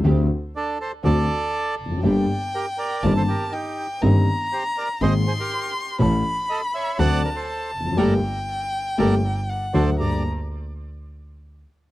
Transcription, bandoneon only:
\new Staff \with { instrumentName = "Bandoneon" } { \time 4/4 \key g \minor \tempo 4 = 121 r4 <d' a'>8 <a' c''>8 <a' d''>4. r8 | r4 <g' bes'>8 <bes' d''>8. <a' c''>16 <g' bes'>8 <ees' g'>8. r16 | r4 <g' c''>8 <bes' d''>8 <c'' ees''>8 <aes' c''>16 <g' bes'>8. r8 | r4 <a' ees''>8 <cis'' e''>8 <d'' fis''>8 <bes' d''>16 <a' c''>8. r8 |
<a' bes' d''>8 r4. <a' bes' d''>8 r4 <a' c'' d''>8 | d''8 r2. r8 | }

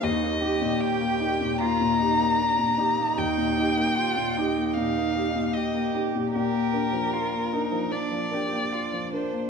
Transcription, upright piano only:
\new Staff \with { instrumentName = "Upright piano" } { \time 4/4 \key ees \major \tempo 4 = 76 ees,16 bes16 <ees' g'>16 bes,8 bes16 <ees' g'>16 bes,16 bes16 bes,16 <ees' g'>16 bes8 bes,16 <ees' g'>16 bes16 | ees,16 bes,16 <ees' g'>16 bes8 bes,16 <ees' g'>16 bes16 bes,16 bes16 <ees' g'>16 bes,8 bes16 <ees' g'>16 bes,16 | bes,16 bes16 <d' bes'>16 f8 bes16 <d' bes'>16 f16 bes16 f16 <d' bes'>16 bes8 f16 <d' bes'>16 bes16 | }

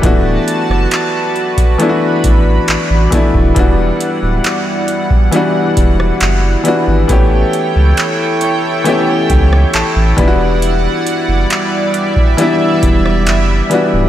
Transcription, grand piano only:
<<
  \new Staff \with { instrumentName = "Grand piano" } { \time 4/4 \key e \dorian \tempo 4 = 68 <e' g'>16 r2. r8. | r1 | r4. cis''8 e''8 g''8 a''8 b''8 | r1 | }
  \new Staff \with { instrumentName = "Grand piano" } { \time 4/4 \key e \dorian <e a b d' fis'>2 <e a b d' e' fis'>4. <e a b d' e'>8 | <e g b d' fis'>2 <e g b d' fis'>4. <e g b d' fis'>8 | <e a b cis' g'>2 <e a b cis' g'>4. <e g b d' e' fis'>8~ | <e g b d' e' fis'>4. r8 <e g b d' e'>4. <e g b d' fis'>8 | }
>>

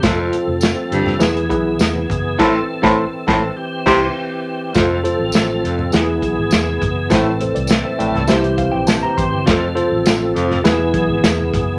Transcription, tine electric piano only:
<<
  \new Staff \with { instrumentName = "Tine electric piano" } { \time 4/4 \key f \major \tempo 4 = 102 << { r1 | r1 | r1 | r8 <a' c''>16 d''8 <c'' e''>16 <d'' e'' g''>16 a''16 e''8 f''16 g''16 a''16 bes''16 c'''8 |
r1 | } \\ { <f' a' c''>4~ <f' a' c''>16 r8. <e' gis' b'>8 <e' gis' b'>4 r8 | <a, e' a' c''>8 r16 <a, e' a' c''>8 r4 r16 <e' g' c'' g''>8 r4 | <f' a' c''>16 r16 <f' a' c''>4~ <f' a' c''>16 r16 <e' gis' b'>4. r8 | <e' a' c''>16 r4. r16 <e' g' c''>4. r8 |
<f' a' c''>16 r16 <f' a' c''>4~ <f' a' c''>16 r16 <e' gis' b'>4. r8 | } >> }
  \new Staff \with { instrumentName = "Tine electric piano" } { \clef bass \time 4/4 \key f \major r2 e4. r8 | r1 | r2 e4. r8 | a,4. r8 c4. r8 |
r2 e4. r8 | }
>>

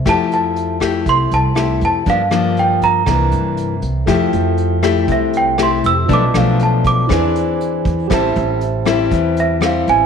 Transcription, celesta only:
\new Staff \with { instrumentName = "Celesta" } { \time 4/4 \key f \major \tempo 4 = 119 a''8 a''4. c'''8 a''4 a''8 | f''4 g''8 bes''2 r8 | r2 e''8 g''8 c'''8 e'''8 | d'''8 f''8 a''8 d'''4. r4 |
r2 r8 e''8 f''8 aes''8 | }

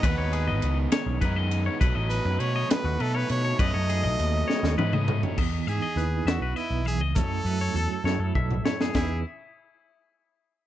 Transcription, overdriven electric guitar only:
\new Staff \with { instrumentName = "Overdriven electric guitar" } { \clef bass \time 6/8 \key e \major \tempo 4. = 67 <gis, dis gis b dis'>2 <gis, dis gis b dis'>4 | <b, fis a dis'>2 <b, fis a dis'>4 | <b, fis a dis'>2 <b, fis a dis'>4 | r2. |
r2. | r2. | }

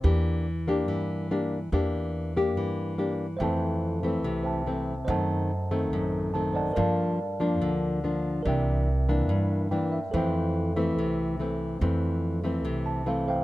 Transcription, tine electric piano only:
\new Staff \with { instrumentName = "Tine electric piano" } { \time 4/4 \key f \major \tempo 4 = 143 << { r1 | r1 | r1 | r2. a''8 d''8 |
r1 | r2. g''8 e''8 | r1 | r2 r8 a''8 f''8 f''8 | } \\ { r1 | r1 | <c'' e'' g'' a''>2~ <c'' e'' g'' a''>8 <c'' e'' g'' a''>4. | <c'' ees'' fis'' a''>2.~ <c'' ees'' fis'' a''>8 <c'' ees'' fis'' a''>8 |
<bes' d'' f'' a''>1 | <bes' d'' e'' g''>1 | <a' c'' e'' g''>1~ | <a' c'' e'' g''>2.~ <a' c'' e'' g''>8 <a' c'' e'' g''>8 | } >> }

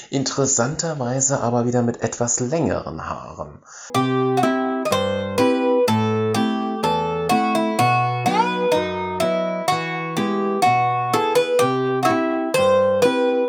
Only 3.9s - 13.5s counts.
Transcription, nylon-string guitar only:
\new Staff \with { instrumentName = "Nylon-string guitar" } { \time 4/4 \tempo 4 = 125 c4 <c' e' g'>4 g,4 <c' e' g'>4 | a,4 <a c' e'>4 e,4 <a c' e'>4 | b,4 <fis b dis'>4 fis,4 <fis b dis''>4 | e4 <gis b e'>4 b,4 <b e' gis'>4 |
c4 <c' e' g'>4 g,4 <c' e' g'>4 | }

